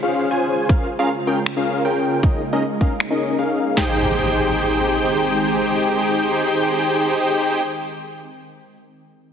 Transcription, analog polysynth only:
0.03 C#4 F4 G#4 C5 F5
0.31 C#4 F4 G#4 C5 G#5
0.69 C#4 F4 G#4 A#4 F5
0.99 C#4 F4 G#4 A#4 F5
1.27 C#4 F4 G#4 A#4 G5
1.57 C#4 F4 G#4 A#4 F5
1.85 C#4 F4 G#4 A#4 G5
2.23 C#4 D#4 G#4 A#4 D#5
2.53 C#4 D#4 G#4 A#4 D#5
2.81 C#4 D#4 G#4 A#4 F5
3.11 C#4 D#4 G#4 A#4 D#5
3.39 C#4 D#4 G#4 A#4 F5
3.77 D#4 G4 G#4 C5 G5

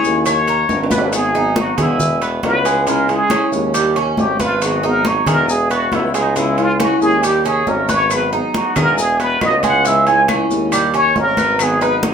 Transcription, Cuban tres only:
Already playing: G#4
0.26 C#5
0.48 A#4
0.91 B3
1.35 D#4
1.78 G#4
2.22 B3
2.65 G#3
2.87 G#3
3.31 C#4
3.74 G3
3.96 C#4
4.39 B4
4.83 D#4
5.27 G#4
5.71 B3
6.14 G#3
6.36 G#3
6.80 C#4
7.24 G3
7.46 C#4
7.89 B4
8.33 D#4
8.77 G#4
9.20 B3
9.64 G#3
9.85 G#3
10.29 C#4
10.72 G3
10.94 C#4
11.38 B4
11.81 D#4

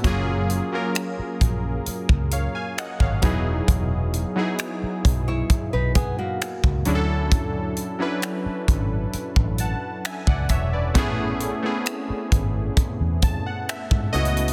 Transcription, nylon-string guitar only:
5.28 E4 C#5
5.73 D#4 B4
5.95 B3 G#4
6.18 A#3 F#4

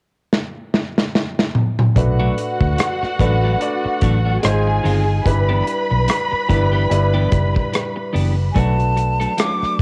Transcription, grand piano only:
1.95 A3 D4 F#4 B4
3.19 A3 D4 F#4 B4
3.60 A3 D4 F#4 D5
4.43 G#3 D#4 F4 C5
5.25 G3 D4 E4 B4
6.48 G3 D4 E4 B4
6.89 G3 D4 E4 B4
8.55 A3 D4 F#4 B4

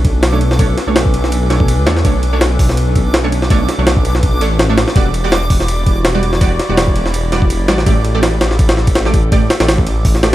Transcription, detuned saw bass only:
Already playing: B1
0.87 B1
1.14 B1
1.78 C#2
1.86 E2
2.05 B1
2.59 B1
3.78 B1
4.05 B1
4.41 A1
4.96 E1
5.50 E1
6.69 E1
6.96 E1
7.60 F#1
7.68 A1
7.86 A1
8.41 A1
9.60 A1
9.86 A1

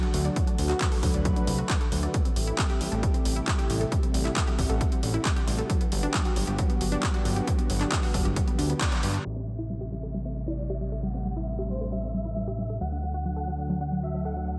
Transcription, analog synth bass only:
0.14 D2
0.59 D2
1.03 D2
1.14 D2
1.47 C2
1.92 D2
2.36 A1
2.81 A1
2.92 A1
3.25 A1
3.70 A1
4.14 A1
4.59 A1
4.70 A1
5.03 A1
5.48 A1
5.92 G1
6.36 G1
6.47 G1
6.81 G1
7.25 G1
7.70 G1
8.14 G1
8.25 G1
8.59 D2
9.03 G2
9.25 A1
12.81 D2

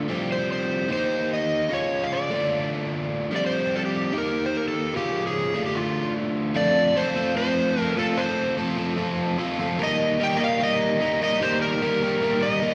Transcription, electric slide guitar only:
0.32 C5
0.52 C5
0.93 C5
1.33 D#5
1.74 C#5
2.04 F5
2.13 D5
3.36 D5
3.46 C5
3.76 A4
3.85 G4
4.18 A#4
4.46 C5
4.57 A#4
4.68 A4
4.97 G4
5.27 G#4
5.66 G4
5.75 F4
6.56 D5
6.97 C5
7.37 C5
7.80 A#4
7.99 A4
8.17 C5
9.83 D#5
10.23 G5
10.37 D#5
10.44 F5
10.63 D#5
11.24 D#5
11.43 C5
11.62 A#4
12.43 D#5

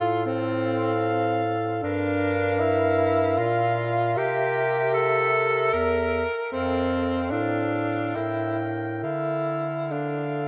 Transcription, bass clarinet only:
Already playing: A2
1.84 G2
3.39 A#2
4.17 C3
5.73 E2
6.52 F2
7.31 A2
8.16 A2
9.04 D3

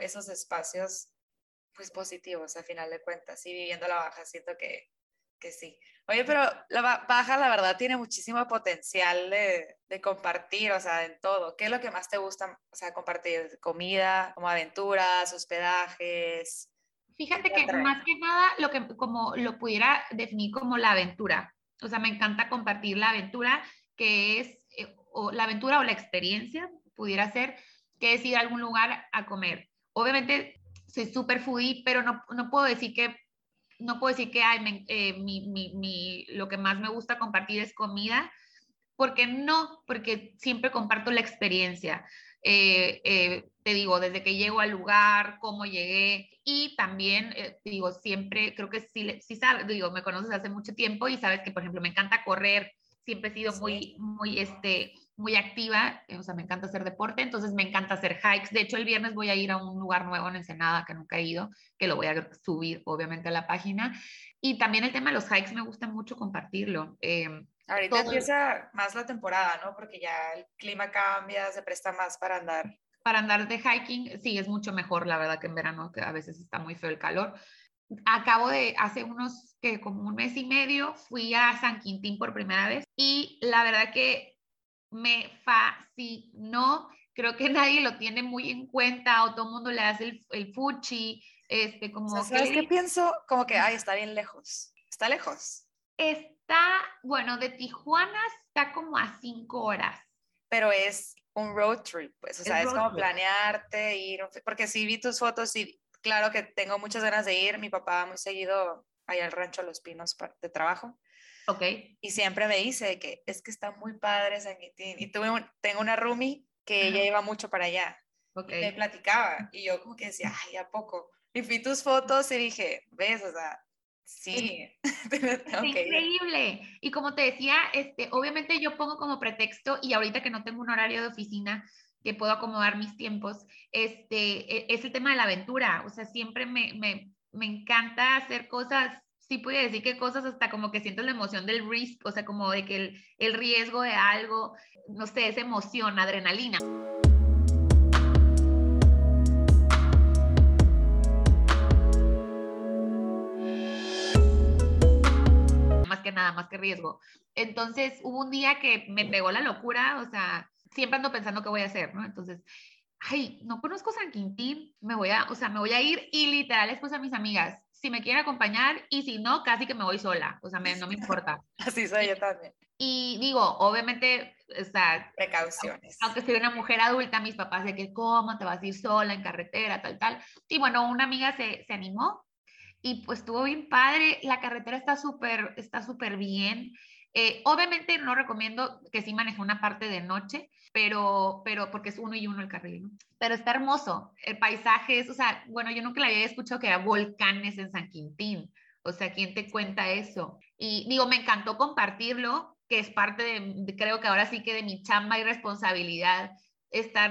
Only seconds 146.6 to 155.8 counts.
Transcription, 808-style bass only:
147.04 C#2
147.37 D#2
147.71 C#2
148.15 C#2
148.82 C#2
149.48 C#2
149.93 C#2
150.26 E2
150.37 C#2
150.60 A1
151.26 A1
151.48 C#2
151.71 A1
154.15 C#2
154.48 D#2
154.82 C#2
155.26 C#2

